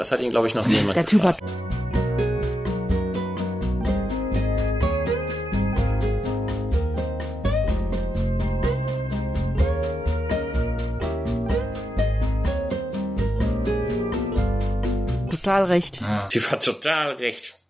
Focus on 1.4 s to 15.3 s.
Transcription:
Already playing: F#2 F#3 D#4 F#4 B4 C#5 D#5 A#5
1.46 snare, shaker
1.70 B1, kick, snare, shaker
1.91 B1 B2 F#3 A#3 D#4 F#4 A#5, kick, cross-stick, snare, shaker
1.95 A#4 C#5 D#5
2.18 G#4, snare, shaker
2.41 B1, snare, shaker
2.65 F#3 A#3 D#4, kick, cross-stick, snare, shaker
2.89 F#2 A#4, kick, snare, shaker
3.13 B4, snare, shaker
3.37 F#3 A#3 D#4, cross-stick, snare, shaker
3.61 B1, kick, snare, shaker
3.81 G#1 G#2 C4 A#4 G5, cross-stick, snare
3.85 G3 D#4 G#4 C5 D#5, kick, shaker
4.09 C4 D#4, snare, shaker
4.32 G#1, snare, shaker
4.36 D#5
4.56 kick, snare, shaker
4.80 D#2 D#3 C4 D#4 C#5, kick, cross-stick, snare, shaker
5.04 C5, snare, shaker
5.27 snare, shaker
5.52 G#1 G3 C4 D#4, kick, snare, shaker
5.73 G#1 G#2 C4 D#4 A#4 G5, kick, cross-stick, snare, shaker
5.77 A#4 C5 F5
6.00 G#4, snare, shaker
6.23 G#1 C4 D#4, snare, shaker
6.48 kick, cross-stick, snare, shaker
6.71 D#2 D#3 A#4, kick, snare, shaker
6.94 C4 D#4 A#4 C5 D#5 G5, snare, shaker
7.19 cross-stick, snare, shaker
7.43 G#1 D#5, kick, snare, shaker
7.64 F1 F3 G#3 D#4 G4 C5, kick, cross-stick, snare, shaker
7.68 C5 D#5
7.91 C5, snare, shaker
8.15 F1, snare, shaker
8.39 G#3 D#4 G4, kick, snare, shaker
8.62 C2 C3 C5, kick, cross-stick, snare, shaker
8.86 snare, shaker
9.10 G#3 D#4 G4, snare, shaker
9.34 F1, kick, snare, shaker
9.55 D#2 D#3 G#4 A#4, kick, cross-stick, snare, shaker
9.59 A#3 C#4 G#4 C#5 F5
9.82 snare, shaker
10.05 D#2, snare, shaker
10.30 A#3 C#4 G#4 D#5, kick, cross-stick, snare, shaker
10.53 A#1 A#2, kick, snare, shaker
10.78 snare, shaker
11.00 D#2 C#4 E4 G4 A#4 C#5 E5, cross-stick, snare, shaker
11.25 A#1, kick, snare, shaker
11.46 G#1 G#2 C4 D#4 G#4 A#4 C5 G5, kick, cross-stick, snare, shaker
11.51 C5 D#5
11.73 snare, shaker
11.96 G#1 D#5, snare, shaker
12.20 C4 D#4, kick, snare, shaker
12.44 D#2 D#3 C#5, kick, cross-stick, snare, shaker
12.68 C5, snare, shaker
12.92 G3 C4 D#4, snare, shaker
13.16 G#1 A#4, kick, snare, shaker
13.36 A#1 A#2 G4 A#4 C5, shaker
13.40 G#3 C#4 D#4 C#5 D#5, kick, cross-stick, snare
13.64 G#4, snare, shaker
13.88 A#1, snare, shaker
14.12 B3 F4 A4, kick, cross-stick, snare, shaker
14.32 G1 G3 F4 A4 B4 D5, kick, snare, shaker
14.38 F5
14.59 snare, shaker
14.83 B3 F4 A4, cross-stick, snare, shaker
15.07 B1, kick, snare, shaker
15.27 G4

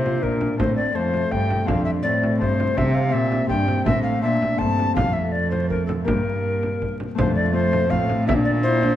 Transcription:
Already playing: A#2 C3 F3 D4 F4 A#4 C5
0.04 F4, frame drum
0.21 A#2 D4 F4 A#4, frame drum
0.41 frame drum
0.56 A2 C4 A4 C5, frame drum
0.60 A2
0.76 D5
0.94 F2 A3 C4 A4 C5
1.12 A3, frame drum
1.31 G2 G5, frame drum
1.50 frame drum
1.65 F2 C4 D4 A4 C5 F5, frame drum
1.85 E5
2.03 A2 C4 D5
2.23 frame drum
2.37 G2 C4 A4 C5
2.41 G2, frame drum
2.60 frame drum
2.73 C3 C4 G4 C5 E5
2.78 C4, frame drum
2.94 F5
3.10 A#2 C4 G4 C5 E5
3.32 frame drum
3.47 G2 C4 D4 G4 C5 G5, frame drum
3.68 C4, frame drum
3.83 A2 A3 C4 A4 C5 E5, frame drum
4.03 F5
4.21 A#2 C4 D4 A4 C5 E5
4.42 frame drum
4.56 G2 C4 A4 C5 A5, frame drum
4.61 G2 C4
4.79 frame drum
4.93 F2 A3 C4 A4 F5, frame drum
5.13 E5
5.32 D5
5.51 C5, frame drum
5.70 A#4, frame drum
5.86 A4, frame drum
6.04 G2 A#3 G4 A#4
6.08 A#3, frame drum
6.63 frame drum
6.82 frame drum
7.00 frame drum
7.15 F2 A3 C4 F4 C5, frame drum
7.35 D5
7.51 A3 C4 F4 C5
7.73 frame drum
7.89 A2 A3 C4 F4 F5, frame drum
8.08 C4, frame drum
8.24 A#2 D4 F4 E5
8.29 frame drum
8.45 D5
8.63 E4 C5
8.83 D4, frame drum

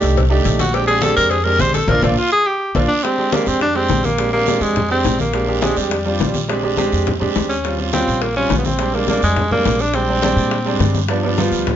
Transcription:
Already playing: A3 D4 D#4 G4
0.02 C2, cowbell, short guiro
0.16 cowbell, high conga, low conga, long guiro
0.30 A3 D4 D#4 G4, high conga
0.44 A#1, cowbell, high conga, short guiro
0.59 F#4, cowbell, high conga, short guiro
0.73 G#3 C4 D4 G4, cowbell, high conga, long guiro
0.87 G#3 C4 D4 G4 G#4, cowbell, high conga
1.02 G#3 C4 D4 G4 A4, cowbell, high conga, short guiro
1.16 F2 A#4, cowbell, high conga, short guiro
1.30 G#4, cowbell, high conga, long guiro
1.44 G#3 C4 D4 G4 A#4, high conga
1.59 A#1 C5, cowbell, high conga, short guiro
1.73 A4, cowbell, high conga, short guiro
1.88 A#1 A#3 D4 F4 A#4, cowbell, high conga, long guiro
2.02 A#1 A#3 D4 F4, cowbell, high conga, long guiro
2.18 F4
2.32 G#4
2.46 G4
2.75 A#1 A#3 D4 F4, cowbell, high conga, long guiro
2.88 D4
3.03 G#3 C4 D4 G4, high bongo, high conga, long guiro
3.18 G#3 C4 D4 G4, high conga
3.32 G#3 A#3 C4 D4 G4, high bongo, high conga, short guiro
3.46 F2 C4, high bongo, high conga, short guiro
3.61 D4, high bongo, high conga
3.75 G#3 C4 D4 G4, high bongo, high conga
3.88 A#1, high bongo, low bongo, high conga, short guiro
4.03 A#3, high bongo, high conga, short guiro
4.18 G#3 C4 D4 G4, high bongo, high conga, long guiro
4.33 G#3 A#3 C4 D4 G4, high conga
4.46 G#3 C4 D4 G4, high bongo, high conga, short guiro
4.60 F2 G#3, high bongo, high conga, short guiro
4.76 high bongo, high conga, low conga, long guiro
4.90 G#3 C4 D4 G4, high bongo, high conga
5.04 A#1, high bongo, low bongo, high conga, short guiro
5.19 A#3, high bongo, high conga, short guiro
5.33 G#3 C4 D4 G4, high bongo, high conga, long guiro
5.47 G#3 C4 D4 G4, high conga
5.61 G#3 C4 D4 G4, high bongo, high conga, short guiro
5.76 F2 G3, high bongo, high conga, short guiro
5.90 high bongo, high conga, long guiro
6.05 G3 C4 D4 F4, high bongo, high conga
6.19 A#1, high bongo, low bongo, high conga, short guiro
6.34 high bongo, high conga, short guiro
6.48 G#3 C4 D4 G4, high bongo, high conga, long guiro
6.63 G#3 C4 D4 G4, high conga
6.77 G#3 C4 D4 G4, high bongo, high conga, short guiro
6.92 F2, high bongo, high conga, short guiro
7.07 high bongo, high conga, low conga, long guiro
7.20 G#3 C4 D4 G4, high bongo, high conga, low conga
7.36 D#2, high bongo, low bongo, high conga, short guiro
7.49 C#4, high bongo, short guiro
7.64 G3 C4 C#4 F4, high bongo, high conga, long guiro
7.78 G3 C4 C#4 F4, high conga
7.93 G3 C4 C#4 F4, high bongo, high conga, short guiro
8.08 A#1, high bongo, high conga, short guiro
8.22 A#3, high bongo, high conga, long guiro
8.36 G3 C4 C#4 F4, high bongo, high conga
8.50 A#1, high bongo, low bongo, high conga, short guiro
8.58 B3
8.64 C4, high bongo, high conga, short guiro
8.79 G3 G#3 C4 D4, high bongo, high conga, long guiro
8.94 G3 G#3 A#3 C4 D4, high conga
9.08 G3 G#3 A#3 C4 D4, high bongo, high conga, short guiro
9.22 F2 G#3, high bongo, high conga, short guiro
9.36 high bongo, high conga, low conga, long guiro
9.51 G3 G#3 A#3 C4 D4, high bongo, high conga, low conga
9.65 A#1, high bongo, low bongo, high conga, short guiro
9.79 D4, high bongo, short guiro
9.93 G3 G#3 C4 D4, high bongo, high conga, long guiro
10.09 G3 G#3 C4 D4, high conga
10.22 G3 G#3 C4 D4, high bongo, high conga, short guiro
10.36 A#2, high bongo, high conga, short guiro
10.51 high bongo, high conga, long guiro
10.65 G3 G#3 C4 D4, high bongo, high conga
10.80 G2, high bongo, low bongo, high conga, short guiro
10.94 high bongo, high conga, short guiro
11.08 F3 G3 B3 D4, high bongo, high conga, long guiro
11.23 F3 G3 B3 D4, high conga
11.38 F3 G3 B3 F4, high bongo, high conga, short guiro
11.51 D2, high bongo, high conga, short guiro
11.66 high bongo, high conga, low conga, long guiro

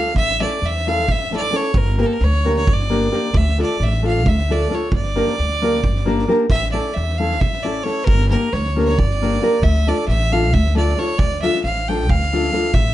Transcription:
Already playing: A3 D4 F4 A4 F5
0.07 snare
0.15 A1 E5, kick
0.29 snare
0.40 A3 C#4 E4 A4 D5, snare
0.62 E2 E5, snare
0.76 snare
0.87 A3 C#4 E4 A4 F5, snare
0.99 snare
1.08 A1 E5, kick
1.20 snare
1.31 A3 C#4 E4 A4, snare
1.36 D5
1.42 snare
1.52 A3 C#4 E4 A4 C#5, snare
1.74 G1 A#4, kick
1.85 snare
1.98 A#3 D4 G4 A#4, snare
2.06 A4
2.13 A#4
2.20 D2 C#5, snare
2.33 snare
2.44 A#3 D4 G4 A#4, snare
2.56 C#5, snare
2.67 G1, kick
2.72 D5
2.79 snare
2.90 A#3 D4 G4 A#4, snare
3.01 snare
3.12 A#3 D4 G4 A#4, snare
3.33 D2 E5, kick
3.48 snare
3.58 A3 D4 F4 A4 D5, snare
3.80 A1 E5, snare
3.93 snare
4.03 A3 D4 F4 A4, snare
4.07 F5
4.16 snare
4.26 D2 E5, kick
4.37 snare
4.50 A3 D4 F4 A4 D5, snare
4.60 snare
4.70 A3 D4 F4 A4, snare
4.75 C#5
4.92 G1 D5, kick
5.04 snare
5.16 A#3 D4 G4 A#4, snare
5.27 snare
5.38 D2, snare
5.49 snare
5.62 A#3 D4 G4 A#4, snare
5.74 snare
5.84 G1, kick
5.96 snare
6.05 A#3 D4 G4 A#4, snare
6.19 snare
6.28 A#3 D4 G4 A#4, snare
6.50 A1 E5, kick
6.63 snare
6.72 A3 C#4 E4 A4 D5, snare
6.94 E2 E5, snare
7.09 snare
7.17 A3 C#4 E4 F5
7.22 A4
7.31 snare
7.40 A1 E5, kick
7.53 snare
7.63 A3 C#4 E4 A4 D5
7.83 A3 C#4 E4 A4 C#5, snare
8.04 G1 A#4, kick
8.20 snare
8.29 A#3 D4 G4 A#4, snare
8.53 D2 C#5, snare
8.65 snare
8.76 A#3 D4 G4 A#4, snare
8.85 C#5, snare
8.98 G1 D5, kick
9.11 snare
9.22 A#3 D4 G4 A#4, snare
9.32 snare
9.41 A#3 D4 G4 A#4, snare
9.62 D2 E5, kick
9.75 snare
9.87 A3 D4 F4 A4 D5, snare
10.08 A1 E5, snare
10.21 snare
10.32 A3 D4 F4 A4 F5, snare
10.43 snare
10.53 D2 E5, kick
10.66 snare
10.75 A3 D4 F4 A4 D5, snare
10.88 snare
10.97 A3 D4 F4 A4 C#5, snare
11.18 D2 D5, kick
11.31 snare
11.42 A3 D4 F4 A4 E5, snare
11.54 snare
11.64 A1 F5, snare
11.76 snare
11.88 A3 D4 F4 A4 G5, snare
12.00 snare
12.09 D2 F5, kick
12.21 snare
12.33 A3 D4 F4 A4, snare
12.43 snare
12.53 A3 D4 F4 A4, snare
12.64 snare
12.74 A1 E5, kick
12.87 snare

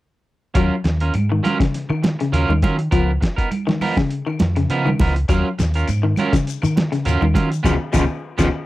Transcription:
0.54 D#2 F#3 C#4 F4 A#4, kick, closed hi-hat, claves
0.84 D#2, muted clean electric guitar stroke, snare, closed hi-hat
1.00 C#4 F4 A#4, closed hi-hat
1.14 G#2, muted clean electric guitar stroke, closed hi-hat, high conga, claves
1.29 D#3, muted clean electric guitar stroke
1.43 F#3 C#4 F4 A#4, snare, closed hi-hat, high conga, claves
1.59 C#3, muted clean electric guitar stroke, kick, snare, closed hi-hat
1.74 snare, closed hi-hat
1.89 D#3, muted clean electric guitar stroke, claves
2.03 muted clean electric guitar stroke, snare, closed hi-hat, high conga
2.19 C#3, muted clean electric guitar stroke, snare, closed hi-hat
2.32 D#2 F#3 C#4 F4 A#4, closed hi-hat
2.48 D#2 D#3, high conga, claves
2.62 D#3 F#3 C#4 F4 A#4, kick, closed hi-hat, high conga
2.78 muted clean electric guitar stroke, closed hi-hat
2.91 C#2 F3 B3 A#4, muted clean electric guitar stroke, kick, closed hi-hat, claves
3.21 muted clean electric guitar stroke, kick, snare, closed hi-hat
3.36 B3 D#4 A#4, kick, closed hi-hat
3.51 muted clean electric guitar stroke, closed hi-hat, high conga, claves
3.67 D#3, muted clean electric guitar stroke, snare, high conga
3.81 F3 B3 D#4 A#4, open hi-hat, high conga, claves
3.97 C#3, muted clean electric guitar stroke, kick, snare
4.11 closed hi-hat
4.26 D#3, muted clean electric guitar stroke, claves
4.39 F2, muted clean electric guitar stroke, snare, closed hi-hat, high conga
4.56 C#3, muted clean electric guitar stroke, snare, closed hi-hat
4.70 C#3 F3 B3 D#4 A#4, closed hi-hat
4.85 D#3, high conga, claves
5.00 C#2 F3 B3 D#4 A#4, kick, snare, open hi-hat, high conga
5.15 muted clean electric guitar stroke, closed hi-hat
5.29 D#2 F#3 C#4 F4 A#4, kick, closed hi-hat, claves, shekere
5.58 D#2, muted clean electric guitar stroke, snare, closed hi-hat, shekere
5.74 C#4 F4 A#4, closed hi-hat, shekere
5.87 G#2, muted clean electric guitar stroke, closed hi-hat, claves, shekere
6.03 D#3, muted clean electric guitar stroke
6.16 F#3 C#4 F4 A#4, closed hi-hat, high conga, claves, shekere
6.33 C#3, muted clean electric guitar stroke, kick, snare, closed hi-hat, shekere
6.47 closed hi-hat, shekere
6.62 D#3, muted clean electric guitar stroke, claves, shekere
6.76 muted clean electric guitar stroke, snare, closed hi-hat, high conga
6.92 C#3, muted clean electric guitar stroke, snare, closed hi-hat, shekere
7.05 D#2 F#3 C#4 F4 A#4, closed hi-hat, shekere
7.21 D#2 D#3, high conga, claves
7.34 D#3 F#3 C#4 F4 A#4, kick, closed hi-hat, high conga, shekere
7.50 muted clean electric guitar stroke, closed hi-hat, shekere
7.63 C#2 B2 C#3 F3 B3 C#4 F4, kick, snare, low conga, claves, shekere
7.93 C#2 B2 C#3 F3 B3 C#4 F4, kick, snare, low conga, claves, shekere
8.38 C#2 B2 C#3 F3 B3 C#4 F4, kick, snare, low conga, claves, shekere

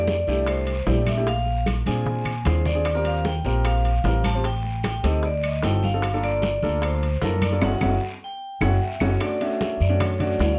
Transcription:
Already playing: F2 A3 D4 E4 G4 D5
0.07 high bongo, high conga, low timbale, short guiro
0.27 C2 A3 D4 E4 G4, high conga, short guiro
0.47 C5, high bongo, high conga, high timbale, long guiro, claves
0.67 high conga, high timbale
0.86 A#1 A3 D4 E4 G4 D5, high bongo, low bongo, high conga, low timbale, short guiro
1.07 E5, high conga, high timbale, short guiro, claves
1.17 A3 D4 E4 G4
1.27 F5, high bongo, high conga, high timbale, long guiro
1.46 high bongo, high conga
1.66 high bongo, high conga, high timbale, low timbale, short guiro, claves
1.86 A#2 C4 D4 F4 G#4 G#5, high bongo, high conga, high timbale, short guiro
2.06 high bongo, low conga, long guiro
2.25 low conga, high timbale, claves
2.45 D#2 C4 D4 F4 G#4 C5, high bongo, low bongo, low conga, high timbale, low timbale, short guiro
2.65 D5, high bongo, low conga, short guiro
2.74 C4 D4 F4 G#4
2.85 high bongo, high conga, high timbale, long guiro, claves
2.94 C4 F4 G4 A#4
3.05 F5, high conga, high timbale
3.24 G5, high bongo, high conga, low timbale, short guiro
3.44 A#1 C4 F4 G4 A#4, high conga, short guiro
3.65 F5, high bongo, high conga, high timbale, long guiro, claves
3.84 high conga, high timbale
4.04 A1 C4 F4 G4 A#4, high bongo, low bongo, high conga, low timbale, short guiro
4.24 A5, high conga, high timbale, short guiro, claves
4.34 C4 F4 G4 C5
4.44 G5, high bongo, high conga, high timbale, long guiro
4.64 high bongo, high conga
4.83 G5, high bongo, high conga, high timbale, low timbale, short guiro, claves
5.03 D2 C4 D#4 G4 A4 D#5, high bongo, high conga, high timbale, short guiro
5.23 D5, high bongo, high conga, long guiro
5.44 D#5, high conga, high timbale, claves
5.63 G1 C4 D#4 F#4 A4 G5, high bongo, low bongo, high conga, high timbale, low timbale, short guiro
5.83 F5, high bongo, high conga, short guiro
5.93 C4 D#4 F#4 A4
6.02 high bongo, high conga, high timbale, long guiro, claves
6.14 A#3 D4 F4 A4
6.23 D5, high conga, high timbale
6.42 high bongo, high conga, low timbale, short guiro
6.62 D2 A#3 D4 F4 A4, high conga, short guiro
6.82 C5, high bongo, high conga, high timbale, long guiro, claves
7.02 high conga, high timbale
7.22 F#2 A#3 D4 F4 A4 A#4, high bongo, low bongo, high conga, low timbale, short guiro
7.42 D5, high conga, high timbale, short guiro, claves
7.51 A#3 D4 F4 A4
7.61 F#1 C#4 E4 F#4 F#5, high bongo, high conga, high timbale, long guiro, claves
7.81 F#1 C#4 E4 F#4, high bongo, high conga, high timbale, long guiro, claves
8.24 G5
8.61 F#1 C#4 E4 F#4 F#5, high bongo, high conga, high timbale, long guiro, claves
8.82 E5
9.00 F#1 C#4 E4 F#4 C#5, high bongo, high conga, high timbale, long guiro, claves
9.20 A3 C#4 D4 F#4 D5, high bongo, high timbale, long guiro, claves
9.40 A3 C#4 D4 F#4 E5, high conga, high timbale
9.61 high bongo, high conga, low timbale, short guiro
9.80 F#2 D5, high conga, short guiro
9.89 A3 C#4 D4 F#4
10.00 C#5, high bongo, high conga, low conga, high timbale, long guiro, claves
10.19 A3 C#4 D4 F#4 D5, high conga, low conga, high timbale
10.39 D2 D5, high bongo, low bongo, high conga, low timbale, short guiro
10.53 F5

